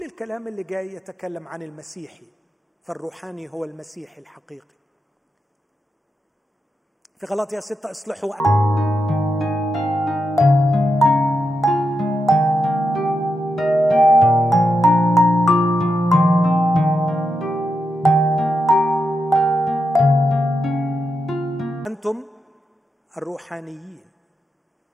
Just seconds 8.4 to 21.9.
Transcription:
X:1
M:3/4
L:1/8
Q:1/4=94
K:Ebmix
V:1 name="Music box"
a4- a z | f2 b2 a2 | g4- g z | z a b b =d'2 |
c'4- c' z | g2 b2 g2 | f4- f z |]
V:2 name="Harp"
z3 a f2 | z6 | z4 e g | z6 |
z6 | z6 | z6 |]
V:3 name="Harp"
A,, E E, E C E | D, A, D2 F A, | E, B, G2 B B, | B,, F, =D2 F F, |
E, C E, B, G2 | E, B, G2 B B, | D, B, D2 F B, |]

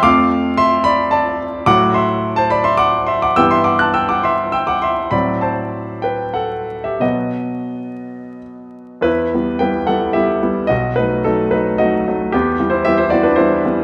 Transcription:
X:1
M:3/4
L:1/16
Q:1/4=107
K:Ddor
V:1 name="Grand piano"
[fd']4 [ec']2 [db]2 [da]2 z2 | [K:Em] [fd']2 [ec']3 [ca] [db] [ec'] [fd']2 [ec'] [fd'] | [ge'] [ec'] [fd'] [af'] [ge'] [fd'] [ec']2 [ge'] [fd'] [ec']2 | [db]2 [ca]4 [Bg]2 [Af]3 [Ge] |
[F^d]8 z4 | [EB]4 [Bg]2 [Af]2 [Ge]4 | [F^d]2 [^DB]2 [DA]2 [DB]2 [Fd]4 | [B,G]3 [Ec] [Ge] [Ec] [Fd] [DB] [Ec]4 |]
V:2 name="Grand piano" clef=bass
[F,,A,F]12 | [K:Em] [A,,F,A,F]12 | [G,,E,B,G]12 | [A,,F,CF]12 |
[B,,F,B,]12 | E,,2 [G,B,E]2 [G,B,E]2 [G,B,E]2 [G,B,E]2 [G,B,E]2 | B,,,2 [F,A,]2 [F,A,]2 [F,A,]2 [F,A,^D]2 [F,A,D]2 | E,,2 [E,G,B,]2 [E,G,B,]2 [E,G,B,]2 [E,G,B,]2 [E,G,B,]2 |]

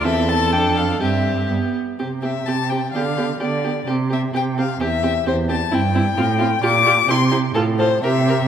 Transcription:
X:1
M:2/4
L:1/8
Q:1/4=128
K:C
V:1 name="Violin"
e a g f | e2 z2 | z e a g | f2 d2 |
z e g f | e2 c a | [K:F] g4 | d'2 c' z |
z c e2 |]
V:2 name="Violin"
A4 | G3 z | G G G G | G G G G |
G G G G | G G G G | [K:F] E E F F | G G G G |
A A B B |]
V:3 name="Viola"
C2 D2 | C2 B, z | C C C C | B, B, B, B, |
C C C C | C C C C | [K:F] C C C C | F F E E |
F F G G |]
V:4 name="Cello" clef=bass
E,,2 F,,2 | G,,2 G,, z | C,2 C,2 | D,2 D,2 |
C,2 C,2 | E,,2 E,,2 | [K:F] G,,2 A,,2 | B,,2 C,2 |
A,,2 C,2 |]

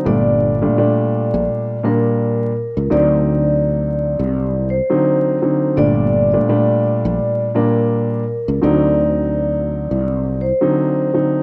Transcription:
X:1
M:4/4
L:1/16
Q:"Swing 16ths" 1/4=84
K:Gm
V:1 name="Vibraphone"
d8- d2 B6 | d8- d2 c6 | d8- d2 B6 | d8- d2 c6 |]
V:2 name="Grand piano" clef=bass
[B,,G,A,D]3 [B,,G,A,D] [B,,G,A,D]6 [B,,G,B,D]4 z2 | [D,^F,CE]8- [D,F,CE]2 z [D,F,CE]3 [D,F,CE]2 | [B,,G,A,D]3 [B,,G,A,D] [B,,G,A,D]6 [B,,G,B,D]4 z2 | [D,^F,CE]8- [D,F,CE]2 z [D,F,CE]3 [D,F,CE]2 |]
V:3 name="Fretless electric bass" clef=bass
G,,,4 z3 B,,, z6 z ^C,, | D,,6- D,, C,,4 z4 z | G,,,4 z3 B,,, z6 z ^C,, | D,,6- D,, C,,4 z4 z |]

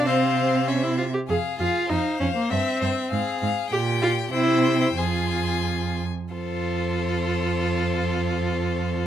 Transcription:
X:1
M:2/4
L:1/16
Q:1/4=97
K:Fm
V:1 name="Violin"
f4 =e2 z2 | f2 f2 f2 f2 | =e2 e2 f2 f2 | g4 g4 |
a6 z2 | c8- | c8 |]
V:2 name="Violin"
c6 z2 | A4 c4 | =e2 c2 A4 | G4 c4 |
A6 z2 | =A8- | =A8 |]
V:3 name="Viola"
C4 D =E F G | A2 F2 E2 D B, | C6 z2 | G2 F2 =E3 E |
F6 z2 | F8- | F8 |]
V:4 name="Cello" clef=bass
C,6 z2 | F,,2 F,,2 F,,2 F,,2 | G,,2 G,,2 A,,2 A,,2 | B,,4 C,4 |
F,,6 z2 | F,,8- | F,,8 |]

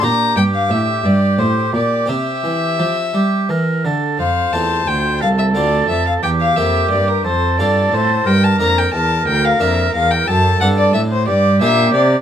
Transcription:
X:1
M:6/8
L:1/16
Q:3/8=59
K:F
V:1 name="Violin"
b2 g f e2 d2 c2 d2 | e8- e2 z2 | f2 a2 g2 f e d2 e f | g f e2 d B c2 d2 c2 |
g a b g a2 g f e2 f g | a2 ^f d e c d2 e2 d2 |]
V:2 name="Oboe"
G12 | G6 G2 B2 A2 | c6 A6 | G6 A6 |
B12 | A4 z2 G6 |]
V:3 name="Harpsichord"
[DG]12 | [CG]12 | z2 [A,CF]6 [A,CF]4 | z2 [B,CG]4 z2 [CFA]4 |
z2 [B,DB]6 [B,DB]4 | z2 [CDA]4 z2 [B,DG]4 |]
V:4 name="Harpsichord" clef=bass
B,,2 G,,2 A,,2 G,,2 A,,2 B,,2 | C,2 E,2 F,2 G,2 E,2 D,2 | F,,2 E,,2 D,,2 C,,2 D,,2 F,,2 | E,,2 F,,2 G,,2 F,,2 G,,2 A,,2 |
G,,2 F,,2 E,,2 D,,2 F,,2 E,,2 | ^F,,2 G,,2 A,,2 G,,2 B,,2 C,2 |]
V:5 name="Cello" clef=bass
B,,2 G,,2 A,,2 G,,2 A,,2 B,,2 | C,2 E,2 F,2 G,2 E,2 D,2 | F,,2 E,,2 D,,2 C,,2 D,,2 F,,2 | E,,2 F,,2 G,,2 F,,2 G,,2 A,,2 |
G,,2 F,,2 E,,2 D,,2 F,,2 E,,2 | ^F,,2 G,,2 A,,2 G,,2 B,,2 C,2 |]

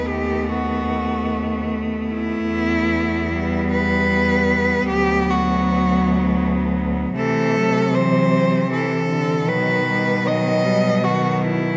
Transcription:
X:1
M:3/4
L:1/8
Q:1/4=77
K:Bphr
V:1 name="Cello"
G F3 z E- | E3 B3 | G F3 z2 | A2 c2 A2 |
B2 ^d2 F E |]
V:2 name="Cello" clef=bass
B,6 | B,6- | B,6 | A,2 E,2 E,2 |
F, G, F,2 ^D,2 |]
V:3 name="Cello" clef=bass
A,6- | A,2 G,4 | F,6 | E, F,3 E, D, |
^D,2 D, G, F,2 |]
V:4 name="Cello" clef=bass
^D,,6 | E,,6 | D,,6 | C,6 |
B,,6 |]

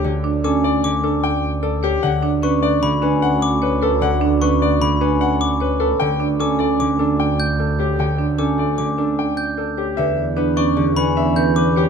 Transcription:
X:1
M:5/4
L:1/8
Q:1/4=151
K:Glyd
V:1 name="Glockenspiel"
z2 d' z d' z4 z | z2 c' z b z2 d' z2 | z2 c' z b z2 d' z2 | z2 d' z d' z2 g' z2 |
z2 d' z d' z2 g' z2 | [K:Edor] z3 c' z b z g' d' z |]
V:2 name="Grand piano"
z2 A d z A g z A G | f z B d z B f z B A | f z B d z B f z B A | g z A d z A g z A G |
g z A d z A g z A G | [K:Edor] e z B d z B e z B G |]
V:3 name="Marimba"
z D C z2 D z2 d c | z D C z2 D z2 c B | z D C z2 D z2 c B | z D C A z D z2 d c |
z D C A z D z2 d c | [K:Edor] B z D C G z D B z c |]
V:4 name="Harp" clef=bass
[D,C]2 C2 D,6 | D,2 B,2 D, C4- C | D,2 B,2 D, C4- C | D,2 C2 D, D4- D |
D,2 C2 D, D4- D | [K:Edor] D,2 B,2 D, C2 D,3 |]
V:5 name="Double bass section" clef=bass
D,,8- D,,2 | D,,8- D,,2- | D,,8- D,,2 | D,,8- D,,2- |
D,,8- D,,2 | [K:Edor] E,,8- E,,2 |]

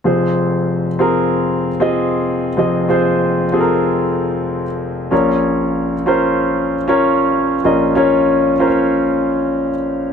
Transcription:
X:1
M:4/4
L:1/16
Q:"Swing 16ths" 1/4=95
K:Fphr
V:1 name="Grand piano"
[CFAc]4- [CFAc] z [CFAB]4 z [CFAe]4 z | [CFAe]2 [CFAc]3 z [CFA=AB]6- [CF_A=AB] z3 | [DFBd]4- [DFBd] z [DFBc]4 z [DFBd]4 z | [DFBe]2 [DFBd]3 z [DFBcd]6- [DFBcd] z3 |]
V:2 name="Grand piano" clef=bass
[F,,,F,,]16 | [F,,,F,,]16 | [B,,,B,,]16 | [B,,,B,,]16 |]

